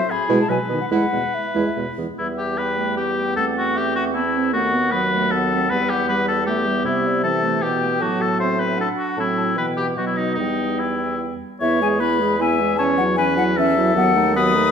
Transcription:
Already playing: oboe C5, flute E5
0.10 oboe G#4, flute B5
0.29 bassoon B2, french horn G#3, clarinet E4
0.41 flute A5
0.49 bassoon B2, french horn B2, clarinet F#3, oboe B4, flute G#5
0.69 bassoon B2, french horn D#3, clarinet B3
0.81 flute F#5
0.91 bassoon E2, french horn G#3, clarinet E4, oboe B4, flute F#5
1.12 bassoon E2, french horn B2, clarinet G#3
1.34 flute E5
1.55 bassoon E2, french horn G#3, clarinet E4
1.76 bassoon E2, french horn B2, clarinet G#3
1.97 bassoon E2, french horn E3, clarinet B3
2.18 bassoon E2, french horn G3, clarinet B3, oboe E4, flute E5
2.38 oboe G4
2.58 clarinet B3, oboe B4, flute G5
2.78 clarinet A3
2.97 clarinet B3, oboe G4
3.36 bassoon E2, french horn A3, clarinet C4, oboe A4, flute F#5
3.58 oboe F#4
3.76 oboe G4, flute E5
3.96 oboe F#4
4.14 french horn B3, oboe E4, flute A5
4.35 french horn C4
4.53 bassoon D#2, french horn A3, clarinet B3, oboe F#4, flute F#5
4.74 french horn B3
4.92 french horn F#3, clarinet B3, oboe B4
5.12 clarinet A3
5.31 clarinet B3, oboe A4, flute F#5
5.52 clarinet C4
5.70 bassoon E2, french horn G3, clarinet B3, oboe B4
5.89 oboe G4
6.08 french horn G3, oboe B4
6.28 oboe A4
6.46 french horn A3, clarinet B3, oboe G4, flute E5
6.66 french horn G3
6.85 bassoon C3, oboe E4, flute E5
7.07 flute D5
7.23 french horn E3, clarinet C4, oboe A4, flute E5
7.43 clarinet A3
7.62 bassoon B2, clarinet B3, oboe G4, flute G5
8.01 bassoon A2, french horn F#3, oboe F#4, flute A5
8.21 oboe A4
8.39 clarinet C4, oboe C5, flute E5
8.59 oboe B4
8.77 clarinet D4, oboe A4, flute F#5
8.98 oboe F#4
9.17 bassoon A2, french horn F#3, clarinet C4, oboe E4, flute A5
9.37 flute A5
9.57 bassoon B2, french horn E3, clarinet B3, oboe B4, flute G5
9.77 oboe G4
9.97 bassoon B2, french horn F#3, clarinet B3, oboe F#4, flute D#5
10.06 oboe E4
10.17 oboe D#4
10.35 bassoon E2, french horn G3, clarinet B3, oboe D#4
10.40 flute G5
10.79 oboe E4
11.60 bassoon E2, french horn B3, clarinet E4, oboe C#5, flute E5
11.81 french horn G#3, clarinet G#4, flute G#5
12.00 french horn B3, clarinet E4, oboe B4, flute B5
12.21 french horn G#3, clarinet G#4
12.39 french horn B3, clarinet E4, oboe E5, flute G#5
12.60 french horn G#3, clarinet G#4
12.77 french horn E3, clarinet C#4, oboe C#5, flute A5
12.98 french horn F#3, clarinet E4, flute F#5
13.16 french horn E3, clarinet C#4, oboe B4, flute G#5
13.37 french horn F#3, clarinet E4, flute F#5
13.56 french horn E3, clarinet C#4, oboe A4, flute E5
13.76 french horn F#3, clarinet E4
13.95 bassoon D#2, french horn F#3, clarinet B3, flute F#5
14.15 french horn A3, clarinet D#4
14.35 french horn F#3, clarinet B3, oboe B4, flute D#6
14.54 french horn A3, clarinet D#4

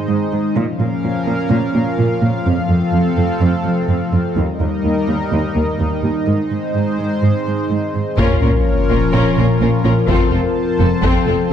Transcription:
Already playing: analog synth pad G#3 D#4 C5 D#5
0.08 cello section G#2
0.32 cello section G#2
0.56 cello section A#2, analog synth pad F3 C#4 A#4 F5
0.79 cello section A#2
1.03 cello section A#2
1.26 cello section A#2
1.50 cello section A#2
1.74 cello section A#2
1.98 cello section A#2
2.21 cello section A#2
2.45 cello section F2, analog synth pad C4 A4
2.69 cello section F2
2.93 cello section F2
3.17 cello section F2
3.40 cello section F2
3.64 cello section F2
3.88 cello section F2
4.12 cello section F2
4.36 cello section D#2, analog synth pad G3 D#4 A#4 D#5
4.60 cello section D#2
4.84 cello section D#2
5.08 cello section D#2
5.31 cello section D#2
5.55 cello section D#2
5.79 cello section D#2
6.03 cello section D#2
6.27 cello section G#2, analog synth pad G#3 C5
6.51 cello section G#2
6.75 cello section G#2
6.98 cello section G#2
7.22 cello section G#2
7.46 cello section G#2
7.70 cello section G#2
7.94 cello section G#2
8.17 double bass section A#1, cello section A#2, analog synth pad F3 F4 A#4 C#5, viola section C#4, french horn section C#4, violin section F4 A#4, taiko, sub drop
8.41 double bass section A#1, cello section A#2, viola section C#4, violin section F4 A#4
8.89 double bass section A#1, cello section A#2, viola section C#4, violin section F4 A#4
9.13 double bass section A#1, cello section A#2, viola section C#4, violin section F4 A#4
9.37 double bass section A#1, cello section A#2, viola section C#4, violin section F4 A#4
9.60 double bass section A#1, cello section A#2, viola section C#4, violin section F4 A#4
9.84 double bass section A#1, cello section A#2, viola section C#4, violin section F4 A#4
10.08 double bass section F1, cello section F2, french horn section C4, viola section C4, violin section F4 A4, analog synth pad C5 A5, taiko
10.31 double bass section F1, cello section F2, viola section C4, violin section F4 A4
10.79 double bass section F1, cello section F2, viola section C4, violin section F4 A4
11.02 double bass section F1, cello section F2, viola section C4, violin section F4 A4, french horn section A4, taiko
11.26 double bass section F1, cello section F2, viola section C4, violin section F4 A4

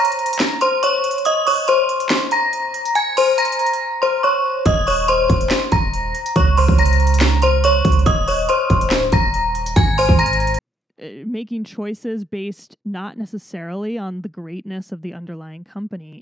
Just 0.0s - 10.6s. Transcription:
Already playing: synth bell A#5
0.00 synth bell A#6
0.05 closed hi-hat
0.12 closed hi-hat
0.19 closed hi-hat
0.26 closed hi-hat
0.33 closed hi-hat
0.39 snare, clap, closed hi-hat
0.61 synth bell C5 C6, closed hi-hat
0.83 synth bell C#5 C#6, closed hi-hat
1.04 closed hi-hat
1.11 closed hi-hat
1.18 closed hi-hat
1.25 synth bell D#5 D#6, closed hi-hat
1.47 synth bell C#5 C#6, open hi-hat
1.68 synth bell C5 C6, closed hi-hat
1.89 closed hi-hat
2.00 closed hi-hat
2.09 snare, clap, closed hi-hat
2.31 synth bell A#5 A#6, closed hi-hat
2.53 closed hi-hat
2.74 closed hi-hat
2.85 closed hi-hat
2.95 synth bell G#5 G#6, closed hi-hat
3.17 synth bell C5 C6, open hi-hat
3.38 synth bell A#5 A#6, closed hi-hat
3.45 closed hi-hat
3.52 closed hi-hat
3.59 closed hi-hat
3.66 closed hi-hat
3.73 closed hi-hat
4.02 synth bell C5 C6
4.23 synth bell C#5 C#6
4.66 808-style bass D#1, synth bell D#5 D#6, kick, closed hi-hat
4.87 synth bell C#5 C#6, open hi-hat
5.08 synth bell C5 C6, closed hi-hat
5.29 808-style bass D#1, kick, closed hi-hat
5.41 closed hi-hat
5.50 snare, clap, closed hi-hat
5.72 808-style bass D#1, synth bell A#5 A#6, kick, closed hi-hat
5.93 closed hi-hat
6.15 closed hi-hat
6.26 closed hi-hat
6.36 808-style bass C#2, synth bell C#5 C#6, kick, closed hi-hat
6.57 synth bell C5 C6, open hi-hat
6.68 808-style bass C#2, kick
6.78 synth bell A#5 A#6, closed hi-hat
6.86 closed hi-hat
6.93 closed hi-hat
7.00 closed hi-hat
7.07 closed hi-hat
7.14 closed hi-hat
7.20 snare, clap, closed hi-hat
7.42 synth bell C5 C6, closed hi-hat
7.64 synth bell C#5 C#6, closed hi-hat
7.85 808-style bass C#2, kick, closed hi-hat
7.92 closed hi-hat
7.99 closed hi-hat
8.06 808-style bass D#1, synth bell D#5 D#6, kick, closed hi-hat
8.28 synth bell C#5 C#6, open hi-hat
8.49 synth bell C5 C6, closed hi-hat
8.70 808-style bass D#1, kick, closed hi-hat
8.81 closed hi-hat
8.90 808-style bass C#1, snare, clap, closed hi-hat
9.12 808-style bass D#1, synth bell A#5 A#6, kick, closed hi-hat
9.34 closed hi-hat
9.55 closed hi-hat
9.66 closed hi-hat
9.76 808-style bass G#1, synth bell G#5 G#6, kick, closed hi-hat
9.98 synth bell C5 C6, open hi-hat
10.09 808-style bass G#1, kick
10.19 synth bell A#5 A#6, closed hi-hat
10.26 closed hi-hat
10.33 closed hi-hat
10.40 closed hi-hat
10.47 closed hi-hat
10.54 closed hi-hat

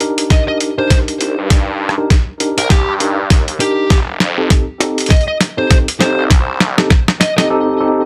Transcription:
0.00 tine electric piano D4 D#4 G4 A#4, closed hi-hat
0.18 closed hi-hat
0.30 lead electric guitar D#5, kick, snare, closed hi-hat
0.48 tine electric piano D4 D#4 G4 A#4, lead electric guitar D#5
0.60 closed hi-hat
0.78 tine electric piano D4 D#4 G4 A#4, lead electric guitar C5
0.90 kick, snare, closed hi-hat
1.08 closed hi-hat
1.20 detuned saw bass C2, closed hi-hat
1.38 detuned saw bass G2
1.50 kick, snare, closed hi-hat
1.89 cross-stick
1.98 tine electric piano D4 D#4 G4 A#4
2.10 kick, snare, closed hi-hat
2.40 tine electric piano D4 D#4 G4 A#4, closed hi-hat
2.58 detuned saw bass C2, lead electric guitar A#4, closed hi-hat
2.70 lead electric guitar G4, kick, snare, closed hi-hat
2.88 detuned saw bass G2
3.00 tine electric piano D4 D#4 G4 A#4, closed hi-hat
3.30 detuned saw bass D#2, kick, snare, closed hi-hat
3.48 detuned saw bass D#2, closed hi-hat
3.60 tine electric piano D4 D#4 G4 A#4, lead electric guitar G4, closed hi-hat
3.90 detuned saw bass F1, kick, snare, closed hi-hat
4.20 detuned saw bass F2, snare
4.38 tine electric piano C4 D#4 G4 A4
4.50 kick, snare, closed hi-hat
4.80 tine electric piano C4 D#4 G4 A4, snare, closed hi-hat
4.98 closed hi-hat
5.00 closed hi-hat
5.06 lead electric guitar D#5, closed hi-hat
5.10 kick, snare, closed hi-hat
5.16 closed hi-hat
5.21 closed hi-hat
5.28 lead electric guitar D#5
5.41 snare, closed hi-hat
5.58 tine electric piano C4 D#4 G4 A4, lead electric guitar C5
5.71 kick, snare, closed hi-hat
5.88 closed hi-hat
6.00 detuned saw bass F1, tine electric piano C4 D#4 G4 A4, lead electric guitar C5, snare, closed hi-hat
6.18 detuned saw bass C2
6.31 kick, snare, closed hi-hat
6.60 snare
6.78 tine electric piano C4 D#4 G4 A4, snare
6.90 kick, snare
7.08 snare
7.20 lead electric guitar D#5, snare, closed hi-hat
7.38 tine electric piano C4 D#4 G4 A4, lead electric guitar D#5, snare, closed hi-hat
7.50 tine electric piano C4 D#4 G4 A4
7.80 tine electric piano C4 D#4 G4 A4

